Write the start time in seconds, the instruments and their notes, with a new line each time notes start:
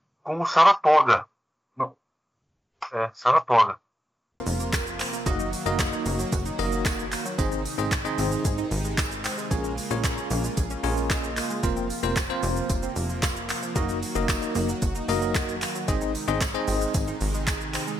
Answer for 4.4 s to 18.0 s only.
Already playing: supersaw synth C3 F3 A#3 F4, impact
4.46 analog synth bass F1, open hi-hat, shaker
4.60 synth arpeggio sound A#3, shaker
4.73 synth arpeggio sound A#4, kick, snare, clap, closed hi-hat, tambourine, shaker
4.87 shaker
5.00 synth arpeggio sound C4, clap, open hi-hat, tambourine, shaker
5.13 synth arpeggio sound A#3, shaker
5.26 analog synth bass F#1, supersaw synth D#3 F#3 F#4, tine electric piano A#3 D#4 F#4 A#4 D#5, synth arpeggio sound F#4, kick, closed hi-hat, shaker
5.40 synth arpeggio sound D#4, shaker
5.53 open hi-hat, tambourine, shaker
5.66 analog synth bass F#1, tine electric piano A#3 D#4 F#4 A#4 D#5, shaker
5.79 kick, snare, clap, closed hi-hat, tambourine, shaker
5.93 synth arpeggio sound D#4, shaker
6.06 analog synth bass F#1, synth arpeggio sound A#3, open hi-hat, tambourine, shaker
6.19 synth arpeggio sound F#3, shaker
6.32 analog synth bass F#1, synth arpeggio sound F#4, kick, closed hi-hat, tambourine, shaker
6.46 synth arpeggio sound D#4, shaker
6.59 analog synth bass F#1, tine electric piano A#3 D#4 F#4 A#4 D#5, open hi-hat, tambourine, shaker
6.72 synth arpeggio sound F#3, shaker
6.86 synth arpeggio sound F#4, kick, snare, clap, closed hi-hat, tambourine, shaker
6.99 shaker
7.12 synth arpeggio sound A#3, clap, open hi-hat, tambourine, shaker
7.25 synth arpeggio sound F#3, shaker
7.38 analog synth bass G#1, supersaw synth C3 D#3 G#3 D#4, tine electric piano C4 D#4 G#4 C5 D#5, synth arpeggio sound G#4, kick, closed hi-hat, tambourine, shaker
7.52 synth arpeggio sound D#4, shaker
7.65 open hi-hat, tambourine, shaker
7.78 analog synth bass G#1, tine electric piano C4 D#4 G#4 C5 D#5, shaker
7.91 kick, snare, clap, closed hi-hat, tambourine, shaker
8.05 tine electric piano C4 D#4 G#4 C5 D#5, synth arpeggio sound D#4, shaker
8.18 analog synth bass G#1, synth arpeggio sound C4, open hi-hat, tambourine, shaker
8.32 synth arpeggio sound G#3, shaker
8.45 analog synth bass G#1, synth arpeggio sound G#4, kick, closed hi-hat, tambourine, shaker
8.58 synth arpeggio sound D#4, shaker
8.71 analog synth bass G#1, open hi-hat, tambourine, shaker
8.85 synth arpeggio sound G#3, shaker
8.98 synth arpeggio sound G#4, kick, snare, clap, closed hi-hat, tambourine, shaker
9.12 shaker
9.24 synth arpeggio sound C4, clap, open hi-hat, tambourine, shaker
9.38 synth arpeggio sound G#3, shaker
9.51 analog synth bass A#1, supersaw synth C#3 A#3 F4, tine electric piano C#4 F4 G#4 A#4 C#5, synth arpeggio sound G#4, kick, closed hi-hat, tambourine, shaker
9.64 synth arpeggio sound C#4, shaker
9.78 open hi-hat, tambourine, shaker
9.91 analog synth bass A#1, tine electric piano C#4 F4 G#4 A#4 C#5, shaker
10.04 kick, snare, clap, closed hi-hat, tambourine, shaker
10.18 synth arpeggio sound C#4, shaker
10.30 analog synth bass A#1, synth arpeggio sound A#3, open hi-hat, tambourine, shaker
10.44 synth arpeggio sound G#3, shaker
10.57 analog synth bass A#1, synth arpeggio sound G#4, kick, closed hi-hat, tambourine, shaker
10.70 synth arpeggio sound C#4, shaker
10.84 analog synth bass A#1, tine electric piano C#4 F4 G#4 A#4 C#5 G#5, open hi-hat, tambourine, shaker
10.97 synth arpeggio sound G#3, shaker
11.10 synth arpeggio sound G#4, tine electric piano D#5, kick, snare, clap, closed hi-hat, tambourine, shaker
11.24 shaker
11.37 synth arpeggio sound A#3, clap, open hi-hat, tambourine, shaker
11.50 synth arpeggio sound G#3, shaker
11.63 analog synth bass F1, supersaw synth C3 F3, tine electric piano A#3 C4 F4 A#4 C5, synth arpeggio sound F4, kick, closed hi-hat, tambourine, shaker
11.77 synth arpeggio sound C4, shaker
11.90 open hi-hat, tambourine, shaker
12.03 analog synth bass F1, tine electric piano A#3 C4 F4 A#4 C5, shaker
12.16 kick, snare, clap, closed hi-hat, tambourine, shaker
12.29 tine electric piano A#3 C4 F4 A#4 C5, synth arpeggio sound C4, shaker
12.43 analog synth bass F1, synth arpeggio sound A#3, open hi-hat, tambourine, shaker
12.56 synth arpeggio sound F3, shaker
12.70 analog synth bass F1, synth arpeggio sound F4, kick, closed hi-hat, tambourine, shaker
12.83 synth arpeggio sound C4, shaker
12.96 analog synth bass F1, open hi-hat, tambourine, shaker
13.09 synth arpeggio sound F3, shaker
13.23 synth arpeggio sound F4, kick, snare, clap, closed hi-hat, tambourine, shaker
13.36 shaker
13.49 synth arpeggio sound A#3, clap, open hi-hat, tambourine, shaker
13.63 synth arpeggio sound F3, shaker
13.75 analog synth bass F#1, supersaw synth D#3 F#3 F#4, tine electric piano A#3 D#4 F#4 A#4 D#5, synth arpeggio sound F#4, kick, closed hi-hat, tambourine, shaker
13.89 synth arpeggio sound D#4, shaker
14.03 open hi-hat, tambourine, shaker
14.15 analog synth bass F#1, tine electric piano A#3 D#4 F#4 A#4 D#5, shaker
14.29 kick, snare, clap, closed hi-hat, tambourine, shaker
14.42 synth arpeggio sound D#4, shaker
14.55 analog synth bass F#1, synth arpeggio sound A#3, open hi-hat, tambourine, shaker
14.69 synth arpeggio sound F#3, shaker
14.82 analog synth bass F#1, synth arpeggio sound F#4, kick, closed hi-hat, tambourine, shaker
14.95 synth arpeggio sound D#4, shaker
15.08 analog synth bass F#1, tine electric piano A#3 D#4 F#4 A#4 D#5, open hi-hat, tambourine, shaker
15.22 synth arpeggio sound F#3, shaker
15.35 synth arpeggio sound F#4, kick, snare, clap, closed hi-hat, tambourine, shaker
15.49 shaker
15.62 synth arpeggio sound A#3, clap, open hi-hat, tambourine, shaker
15.75 synth arpeggio sound F#3, shaker
15.88 analog synth bass G#1, supersaw synth C3 G#3 D#4, tine electric piano C4 D#4 G#4 C5 D#5, synth arpeggio sound G#4, kick, closed hi-hat, tambourine, shaker
16.01 synth arpeggio sound D#4, shaker
16.15 open hi-hat, tambourine, shaker
16.28 analog synth bass G#1, tine electric piano C4 D#4 G#4 C5 D#5, shaker
16.41 kick, snare, clap, closed hi-hat, tambourine, shaker
16.54 tine electric piano C4 D#4 G#4 C5 D#5, synth arpeggio sound D#4, shaker
16.68 analog synth bass G#1, synth arpeggio sound C4, open hi-hat, tambourine, shaker
16.81 synth arpeggio sound G#3, shaker
16.94 analog synth bass G#1, synth arpeggio sound G#4, kick, closed hi-hat, tambourine, shaker
17.08 synth arpeggio sound D#4, shaker
17.21 analog synth bass G#1, open hi-hat, tambourine, shaker
17.34 synth arpeggio sound G#3, shaker
17.47 synth arpeggio sound G#4, kick, snare, clap, closed hi-hat, tambourine, shaker
17.61 shaker
17.74 synth arpeggio sound C4, clap, open hi-hat, tambourine, shaker
17.87 synth arpeggio sound G#3, shaker